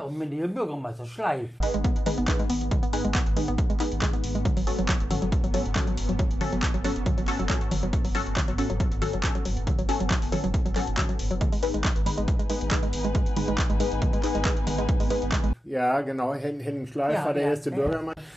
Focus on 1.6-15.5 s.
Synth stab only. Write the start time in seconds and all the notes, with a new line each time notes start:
1.63 D#4 G#4 B4
2.06 D#4 G#4 B4
2.28 D#4 G#4 B4
2.93 D#4 G#4 B4
3.37 D#4 G#4 B4
3.80 D#4 G#4 B4
4.02 D#4 G#4 B4
4.67 C#4 F#4 A4
5.10 C#4 F#4 A4
5.54 C#4 F#4 A4
5.76 C#4 F#4 A4
6.41 C#4 F#4 A4
6.84 C#4 F#4 A4
7.28 C#4 F#4 A4
7.50 C#4 F#4 A4
8.15 C#4 F#4 A4
8.58 C#4 F#4 A4
9.02 C#4 F#4 A4
9.24 C#4 F#4 A4
9.89 C#4 F#4 A4
10.32 C#4 F#4 A4
10.76 C#4 F#4 A4
10.98 C#4 F#4 A4
11.63 D#4 G#4 B4
12.06 D#4 G#4 B4
12.50 D#4 G#4 B4
12.71 D#4 G#4 B4
13.37 D#4 G#4 B4
13.80 D#4 G#4 B4
14.23 D#4 G#4 B4
14.45 D#4 G#4 B4
15.10 D#4 G#4 B4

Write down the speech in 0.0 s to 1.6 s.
ja auch mit dem Bürgermeister Schleif.